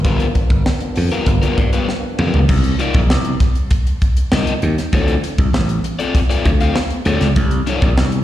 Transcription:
Already playing: tonewheel organ F3 A#3 B3 D4
0.05 slap bass G1, overdriven electric guitar G3 B3 F4 A#4, kick, closed hi-hat
0.20 closed hi-hat
0.35 kick, closed hi-hat
0.50 slap bass G1, kick, closed hi-hat
0.66 snare
0.81 muted slap bass stroke, closed hi-hat
0.96 slap bass F2, open hi-hat
1.11 overdriven electric guitar G3 B3 F4 A#4, closed hi-hat
1.26 slap bass G1, kick, closed hi-hat
1.42 overdriven electric guitar G3 B3 F4 A#4, closed hi-hat
1.58 slap bass G2, kick, closed hi-hat
1.73 overdriven electric guitar G3 B3 F4 B4, closed hi-hat
1.89 snare
2.19 slap bass F2, overdriven electric guitar G3 B3 F4 A#4, mid tom
2.34 slap bass C#2, floor tom
2.49 slap bass C2, kick, crash
2.64 closed hi-hat
2.79 overdriven electric guitar D#4 F4 A#4 D5, closed hi-hat
2.94 slap bass A#1, kick, closed hi-hat
3.10 slap bass C2, snare
3.25 closed hi-hat
3.40 kick, snare, closed hi-hat
3.55 closed hi-hat
3.71 kick, closed hi-hat
3.87 closed hi-hat
4.02 kick, closed hi-hat
4.17 closed hi-hat
4.32 slap bass C2, overdriven electric guitar D#4 F4 A#4 D#5, snare
4.47 closed hi-hat
4.62 slap bass D#2, closed hi-hat
4.78 snare, closed hi-hat
4.93 slap bass D2, overdriven electric guitar C4 F4 A4 D5, kick, closed hi-hat
5.08 closed hi-hat
5.24 closed hi-hat
5.38 slap bass C2, kick, closed hi-hat
5.53 slap bass A1, snare
5.69 closed hi-hat
5.84 closed hi-hat
5.99 overdriven electric guitar C4 F4 A4 D5, closed hi-hat
6.15 kick, closed hi-hat
6.30 overdriven electric guitar C4 F4 A4 D5, closed hi-hat
6.45 slap bass D2, kick, closed hi-hat
6.60 overdriven electric guitar C4 F4 A4 F5, closed hi-hat
6.76 snare
6.90 closed hi-hat
7.05 slap bass D2, overdriven electric guitar C4 F4 A4 D5, closed hi-hat
7.21 slap bass C#2, snare, closed hi-hat
7.36 slap bass C2, kick, closed hi-hat
7.51 closed hi-hat
7.67 overdriven electric guitar D#4 F4 A#4 D5, closed hi-hat
7.82 slap bass A#1, kick, closed hi-hat
7.97 slap bass C2, snare
8.12 closed hi-hat

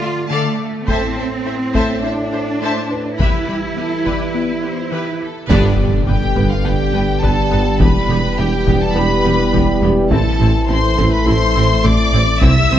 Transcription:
Already playing: trombone section D3, cello section F4
0.01 synth arpeggio sound A3, viola section A4 D5, violin section E5 F5
0.30 synth arpeggio sound D3, cello section A3, viola section A4 D5, violin section F5 A5
0.88 trombone section A2, synth arpeggio sound A3, cello section C4, viola section A4 C5, violin section E5 A5, grand piano G5, taiko
1.17 synth arpeggio sound C4, viola section A4 C5, violin section E5 A5
1.46 synth arpeggio sound E4, viola section A4 C5, violin section C5 E5
1.74 synth arpeggio sound A3, viola section A4 C5, grand piano E5, violin section E5 A5, taiko
2.03 cello section D4, synth arpeggio sound E4, viola section A4 C5, violin section E5 A5
2.32 synth arpeggio sound E4, viola section A4 C5, violin section C5 E5
2.61 synth arpeggio sound A3, viola section A4 C5, violin section E5 A5
2.91 grand piano B4
3.19 synth arpeggio sound E3, trombone section E3, cello section E4, viola section G4 B4, violin section E5 B5, taiko
3.47 grand piano G3 G4, synth arpeggio sound G3, viola section G4 B4, violin section E5 B5
3.77 synth arpeggio sound B3, viola section G4 B4, violin section A4
4.05 synth arpeggio sound E3, viola section G4 B4, violin section G4, grand piano D5, taiko
4.34 synth arpeggio sound B3, viola section G4 B4, violin section B4
4.63 synth arpeggio sound B3, viola section G4 B4, violin section C5
4.92 synth arpeggio sound E3, viola section G4 B4, violin section B4
5.22 violin section A4
5.49 double bass section G1, tuba G1, sub bass G1, cello section G2, trombone section D3 G3, synth arpeggio sound G3, viola section B3 B4, french horn section B3 G4, violin section D4 D5, taiko, impact
5.78 double bass section G1, tuba G1, cello section G2, viola section B3 B4
6.07 tuba G1, double bass section G1, cello section G2, viola section B3 B4, synth arpeggio sound G4, violin section G4 G5
6.36 tuba G1, double bass section G1, cello section G2, synth arpeggio sound G3, viola section B3 B4, grand piano B4, taiko
6.50 violin section F4 F5
6.64 tuba G1, double bass section G1, cello section G2, viola section B3 B4, synth arpeggio sound D4, violin section G4 G5
6.93 tuba G1, double bass section G1, cello section G2, viola section B3 B4, synth arpeggio sound D4
7.22 tuba G1, double bass section G1, cello section G2, synth arpeggio sound G3, viola section B3 B4, violin section A4 A5, taiko
7.51 tuba G1, double bass section G1, cello section G2, viola section B3 B4, synth arpeggio sound B3
7.80 tuba E1, sub bass E1, double bass section E1, cello section E2, trombone section E3, synth arpeggio sound E3, viola section B3 G4, violin section B4 B5, taiko
8.09 tuba E1, double bass section E1, cello section E2, viola section B3 G4
8.37 tuba E1, double bass section E1, cello section E2, viola section B3 G4, synth arpeggio sound E4, violin section G4 G5
8.66 tuba E1, double bass section E1, cello section E2, synth arpeggio sound E3, viola section B3 G4, taiko
8.81 violin section A4 A5
8.95 tuba E1, double bass section E1, cello section E2, synth arpeggio sound B3, viola section B3 G4, violin section B4 B5
9.24 tuba E1, double bass section E1, cello section E2, viola section B3 G4, synth arpeggio sound B3
9.53 tuba E1, double bass section E1, cello section E2, synth arpeggio sound E3, viola section B3 G4, taiko
9.82 tuba E1, double bass section E1, cello section E2, synth arpeggio sound G3, viola section B3 G4
10.11 sub bass A1, tuba A1, double bass section A1, cello section A2, synth arpeggio sound A3, trombone section A3, viola section C4 E4, french horn section C4 E4, violin section A4 A5, taiko
10.40 tuba A1, double bass section A1, cello section A2, viola section C4 E4
10.68 tuba A1, double bass section A1, cello section A2, viola section C4 E4, synth arpeggio sound A4, violin section C5 C6
10.97 tuba A1, double bass section A1, cello section A2, synth arpeggio sound A3, viola section C4 E4, taiko
11.12 violin section B4 B5
11.26 tuba A1, double bass section A1, cello section A2, viola section C4 E4, synth arpeggio sound E4, violin section C5 C6
11.55 tuba A1, double bass section A1, cello section A2, viola section C4 E4, synth arpeggio sound E4
11.84 tuba A1, double bass section A1, cello section A2, synth arpeggio sound A3, viola section C4 E4, violin section D5 D6, taiko
12.13 double bass section A1, tuba A1, cello section A2, viola section C4 E4, synth arpeggio sound C4
12.41 double bass section C2, sub bass C2, tuba C2, cello section C3, synth arpeggio sound C3, trombone section E3 G3, viola section C4 E4, french horn section G4, violin section E5 E6, taiko
12.71 tuba C2, double bass section C2, cello section C3, viola section C4 E4

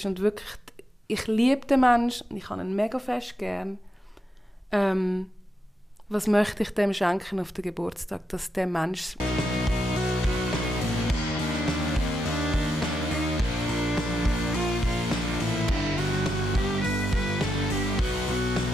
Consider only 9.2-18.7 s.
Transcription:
Already playing: picked electric bass B1, distorted electric guitar B2 F#3 B3, cello D#4
9.24 snare
9.38 picked electric bass B1, snare, open hi-hat
9.66 picked electric bass B1, distorted electric guitar B2 F#3 B3, kick, open hi-hat
9.95 picked electric bass B1, cello F#4, open hi-hat
10.23 picked electric bass B1, overdriven electric guitar B2 F#3 B3, cello F#4, kick, open hi-hat
10.51 picked electric bass B1, distorted electric guitar B2 F#3 B3, cello D#4, snare, open hi-hat
10.81 picked electric bass A1, cello A#3, open hi-hat
11.08 picked electric bass D#2, distorted electric guitar D#3 A#3 D#4, kick, crash
11.39 picked electric bass D#2, cello D4, open hi-hat
11.53 snare
11.68 picked electric bass D#2, snare, open hi-hat
11.95 picked electric bass D#2, distorted electric guitar D#3 A#3 D#4, cello C4, kick, open hi-hat
12.25 picked electric bass D#2, cello D4, open hi-hat
12.53 picked electric bass D#2, overdriven electric guitar D#3 A#3 D#4, kick, open hi-hat
12.81 picked electric bass D#2, distorted electric guitar D#3 A#3 D#4, cello D4, snare, open hi-hat
13.11 picked electric bass D#2, cello D#4, open hi-hat
13.39 picked electric bass A#1, distorted electric guitar A#2 F3 A#3, cello D4, kick, open hi-hat
13.68 picked electric bass A#1, open hi-hat
13.97 picked electric bass A#1, snare, open hi-hat
14.24 picked electric bass A#1, distorted electric guitar A#2 F3 A#3, kick, open hi-hat
14.54 picked electric bass A#1, cello F4, open hi-hat
14.82 picked electric bass A#1, overdriven electric guitar A#2 F3 A#3, cello F4, kick, open hi-hat
15.11 picked electric bass A#1, distorted electric guitar A#2 F3 A#3, cello D4, snare, open hi-hat
15.40 picked electric bass A1, cello E4, open hi-hat
15.68 picked electric bass G1, distorted electric guitar G2 D3 G3, kick, crash
15.98 picked electric bass G1, cello F#4, open hi-hat
16.12 snare
16.26 picked electric bass G1, snare, open hi-hat
16.55 picked electric bass G1, distorted electric guitar G2 D3 G3, cello G4, kick, open hi-hat
16.84 picked electric bass G1, cello B4, open hi-hat
17.12 picked electric bass G1, overdriven electric guitar G2 D3 G3, cello B4, kick, open hi-hat
17.41 picked electric bass G1, distorted electric guitar G2 D3 G3, cello A4, snare, open hi-hat
17.70 picked electric bass G1, cello G4, open hi-hat
17.98 picked electric bass B1, distorted electric guitar B2 F#3 B3, cello F#4, kick, open hi-hat
18.27 picked electric bass B1, cello F#4, open hi-hat
18.56 picked electric bass B1, snare, open hi-hat

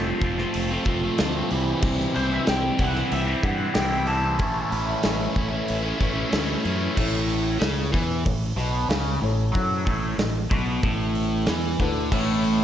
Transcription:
Already playing: fingered electric bass F1, overdriven electric guitar F3 A3 C4 F4
0.21 fingered electric bass F1, overdriven electric guitar F3 A3 C4 F4, kick, open hi-hat
0.38 overdriven electric guitar A3 C4 F4, snare
0.54 fingered electric bass F1, open hi-hat
0.71 overdriven electric guitar A3 C4 F4
0.85 fingered electric bass F1, overdriven electric guitar F3 A3 C4 F4, kick, open hi-hat
1.04 overdriven electric guitar A3 C4 F4
1.18 fingered electric bass D2, overdriven electric guitar F3 A3 C4 F4, snare, open hi-hat
1.35 overdriven electric guitar A3 C4 F4
1.50 fingered electric bass C2, overdriven electric guitar C3 E3 G3 C4 E4, open hi-hat
1.82 fingered electric bass C2, overdriven electric guitar C3 E3 G3 C4 E4, kick, crash
1.99 snare
2.15 fingered electric bass C2, overdriven electric guitar E3 G3 C4 E4, lead electric guitar C5, open hi-hat
2.31 overdriven electric guitar G3 C4 E4, lead electric guitar E5
2.46 fingered electric bass C2, overdriven electric guitar C3 E3 G3 C4 E4, lead electric guitar G5, snare, open hi-hat
2.78 fingered electric bass C2, overdriven electric guitar E3 G3 C4 E4, lead electric guitar F#5, kick, open hi-hat
2.94 overdriven electric guitar G3 C4 E4, snare
3.12 fingered electric bass C2, lead electric guitar E5, open hi-hat
3.26 overdriven electric guitar G3 C4 E4
3.42 fingered electric bass G2, overdriven electric guitar E3 G3 C4 E4, lead electric guitar F#5, kick, open hi-hat
3.59 overdriven electric guitar G3 C4 E4
3.74 fingered electric bass C2, overdriven electric guitar C3 E3 G3 C4 E4, lead electric guitar G5, snare, open hi-hat
3.90 overdriven electric guitar G3 C4 E4
4.06 overdriven electric guitar E3 G3 C4 E4, lead electric guitar A5, open hi-hat
4.38 fingered electric bass A1, overdriven electric guitar A2 E3 A3 C#4 E4, kick, open hi-hat
4.71 fingered electric bass A1, overdriven electric guitar E3 A3 C#4 E4, open hi-hat
4.86 overdriven electric guitar A3 C#4 E4
5.02 fingered electric bass A1, overdriven electric guitar A2 E3 A3 C#4 E4, snare, open hi-hat
5.35 fingered electric bass A1, overdriven electric guitar E3 A3 C#4 E4, kick, open hi-hat
5.50 overdriven electric guitar A3 C#4 E4
5.68 fingered electric bass A1, open hi-hat
5.82 overdriven electric guitar A3 C#4 E4
5.98 fingered electric bass A1, overdriven electric guitar E3 A3 C#4 E4, kick, open hi-hat
6.13 overdriven electric guitar A3 C#4 E4
6.29 fingered electric bass D2, overdriven electric guitar A2 E3 A3 C#4 E4, snare, open hi-hat
6.46 overdriven electric guitar A3 C#4 E4
6.64 fingered electric bass F#2, overdriven electric guitar E3 A3 C#4 E4, open hi-hat
6.95 fingered electric bass A1, overdriven electric guitar A2, upright piano E4 A4, kick, crash
7.00 upright piano C#5
7.30 open hi-hat
7.60 fingered electric bass C#2, overdriven electric guitar C#3, snare, open hi-hat
7.93 fingered electric bass E2, overdriven electric guitar E3, kick, open hi-hat
8.26 fingered electric bass A1, overdriven electric guitar A2, kick, open hi-hat
8.56 fingered electric bass B1, overdriven electric guitar B2, open hi-hat
8.89 fingered electric bass C#2, overdriven electric guitar C#3, snare, open hi-hat
9.22 fingered electric bass A1, overdriven electric guitar A2, upright piano E4 A4 C#5, open hi-hat
9.53 fingered electric bass F#2, overdriven electric guitar F#3, upright piano E4 A4 C#5, kick, open hi-hat
9.85 fingered electric bass A1, overdriven electric guitar A2, kick, open hi-hat
10.18 fingered electric bass A1, overdriven electric guitar A2, snare, open hi-hat
10.51 fingered electric bass B1, overdriven electric guitar B2, kick, open hi-hat
10.83 fingered electric bass A1, overdriven electric guitar A2, kick, open hi-hat
11.15 open hi-hat
11.46 fingered electric bass E2, overdriven electric guitar E3, snare, open hi-hat
11.80 fingered electric bass D2, overdriven electric guitar D3, upright piano E4 A4 B4, kick, open hi-hat
12.11 fingered electric bass A1, overdriven electric guitar A2, upright piano E4 A4 C#5, kick, crash
12.44 open hi-hat

